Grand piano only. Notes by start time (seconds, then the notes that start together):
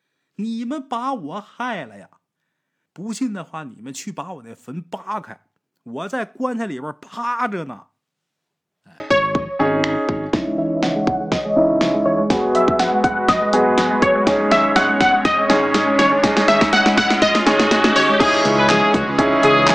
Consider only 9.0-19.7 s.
9.59 C#4 D#4 G#4
10.33 C#4 D#4 E4
11.56 C#4 D#4 E4
12.30 B3 F#4 G#4
13.53 B3 F#4 G#4
14.27 C#4 D#4 G#4
15.49 C#4 D#4 G#4
16.23 C#4 D#4 G#4
17.46 C#4 D#4 G#4
18.20 C#4 D#4 E4 G#4
19.18 C#4 D#4 E4 G#4